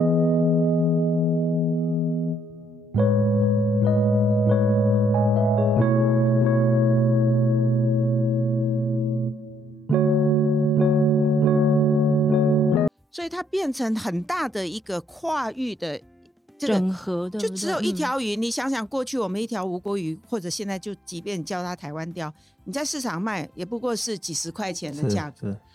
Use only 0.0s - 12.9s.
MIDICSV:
0, 0, Header, 1, 2, 480
1, 0, Start_track
1, 0, Tempo, 869565
1, 1273, Time_signature, 4, 2, 24, 8
1, 7109, End_track
2, 0, Start_track
2, 0, Title_t, "Tine electric piano"
2, 0, Program_c, 0, 4
2, 0, Control_c, 0, 64, 127
2, 0, Note_on_c, 0, 52, 83
2, 0, Note_on_c, 0, 59, 80
2, 0, Note_on_c, 0, 68, 79
2, 0, Note_on_c, 0, 75, 91
2, 333, Note_off_c, 0, 52, 0
2, 337, Note_off_c, 0, 59, 0
2, 342, Note_off_c, 0, 68, 0
2, 347, Note_off_c, 0, 75, 0
2, 1279, Control_c, 0, 64, 0
2, 1374, Control_c, 0, 64, 127
2, 1625, Note_on_c, 0, 45, 82
2, 1634, Note_on_c, 0, 56, 78
2, 1645, Note_on_c, 0, 71, 76
2, 1653, Note_on_c, 0, 73, 95
2, 1941, Note_off_c, 0, 45, 0
2, 1945, Note_off_c, 0, 56, 0
2, 1951, Note_off_c, 0, 71, 0
2, 1955, Note_off_c, 0, 73, 0
2, 2107, Note_on_c, 0, 45, 73
2, 2115, Note_on_c, 0, 56, 67
2, 2124, Note_on_c, 0, 71, 68
2, 2134, Note_on_c, 0, 75, 81
2, 2343, Note_off_c, 0, 45, 0
2, 2348, Note_off_c, 0, 56, 0
2, 2352, Note_off_c, 0, 71, 0
2, 2357, Note_off_c, 0, 75, 0
2, 2464, Note_on_c, 0, 45, 79
2, 2473, Note_on_c, 0, 56, 73
2, 2481, Note_on_c, 0, 71, 78
2, 2491, Note_on_c, 0, 73, 92
2, 2717, Note_off_c, 0, 71, 0
2, 2722, Note_off_c, 0, 73, 0
2, 2780, Note_off_c, 0, 45, 0
2, 2785, Note_off_c, 0, 56, 0
2, 2839, Note_on_c, 0, 80, 62
2, 2843, Note_on_c, 0, 75, 57
2, 2950, Note_off_c, 0, 80, 0
2, 2952, Note_off_c, 0, 75, 0
2, 2960, Note_on_c, 0, 76, 69
2, 2964, Note_on_c, 0, 71, 58
2, 3071, Note_off_c, 0, 76, 0
2, 3073, Note_off_c, 0, 71, 0
2, 3079, Note_on_c, 0, 73, 64
2, 3081, Note_on_c, 0, 68, 53
2, 3182, Note_on_c, 0, 47, 105
2, 3190, Note_on_c, 0, 57, 95
2, 3201, Control_c, 0, 64, 0
2, 3201, Note_on_c, 0, 64, 99
2, 3203, Note_off_c, 0, 73, 0
2, 3210, Note_on_c, 0, 73, 114
2, 3305, Note_off_c, 0, 68, 0
2, 3305, Control_c, 0, 64, 127
2, 3421, Note_off_c, 0, 47, 0
2, 3425, Note_off_c, 0, 57, 0
2, 3431, Note_off_c, 0, 64, 0
2, 3435, Note_off_c, 0, 73, 0
2, 3539, Note_on_c, 0, 47, 88
2, 3550, Note_on_c, 0, 57, 77
2, 3559, Note_on_c, 0, 64, 74
2, 3568, Note_on_c, 0, 73, 98
2, 4170, Note_off_c, 0, 47, 0
2, 4175, Note_off_c, 0, 57, 0
2, 4179, Note_off_c, 0, 64, 0
2, 4184, Note_off_c, 0, 73, 0
2, 5120, Control_c, 0, 64, 0
2, 5232, Control_c, 0, 64, 127
2, 5461, Note_on_c, 0, 50, 85
2, 5470, Note_on_c, 0, 57, 79
2, 5480, Note_on_c, 0, 66, 75
2, 5488, Note_on_c, 0, 73, 98
2, 5779, Note_off_c, 0, 50, 0
2, 5783, Note_off_c, 0, 57, 0
2, 5788, Note_off_c, 0, 66, 0
2, 5792, Note_off_c, 0, 73, 0
2, 5943, Note_on_c, 0, 50, 72
2, 5951, Note_on_c, 0, 57, 66
2, 5961, Note_on_c, 0, 66, 68
2, 5968, Note_on_c, 0, 73, 79
2, 6181, Note_off_c, 0, 50, 0
2, 6186, Note_off_c, 0, 57, 0
2, 6191, Note_off_c, 0, 66, 0
2, 6194, Note_off_c, 0, 73, 0
2, 6304, Note_on_c, 0, 50, 84
2, 6313, Note_on_c, 0, 57, 73
2, 6322, Note_on_c, 0, 66, 78
2, 6332, Note_on_c, 0, 73, 91
2, 6620, Note_off_c, 0, 50, 0
2, 6625, Note_off_c, 0, 57, 0
2, 6629, Note_off_c, 0, 66, 0
2, 6634, Note_off_c, 0, 73, 0
2, 6781, Note_on_c, 0, 50, 69
2, 6790, Note_on_c, 0, 57, 65
2, 6800, Note_on_c, 0, 66, 67
2, 6809, Note_on_c, 0, 73, 78
2, 6943, Note_off_c, 0, 50, 0
2, 6947, Note_off_c, 0, 57, 0
2, 6952, Note_off_c, 0, 66, 0
2, 6957, Note_off_c, 0, 73, 0
2, 7021, Note_on_c, 0, 52, 101
2, 7030, Note_on_c, 0, 59, 95
2, 7039, Control_c, 0, 64, 0
2, 7040, Note_on_c, 0, 68, 96
2, 7048, Note_on_c, 0, 75, 116
2, 7109, Note_off_c, 0, 52, 0
2, 7109, Note_off_c, 0, 59, 0
2, 7109, Note_off_c, 0, 68, 0
2, 7109, Note_off_c, 0, 75, 0
2, 7109, End_track
0, 0, End_of_file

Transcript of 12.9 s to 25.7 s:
所以它变成很大的一个跨域的。这个、整合的，就只有一条鱼。你想想，过去我们一条吴郭鱼，或者现在就即便叫它台湾鯛，你在市场卖也不过是几十块钱的价格。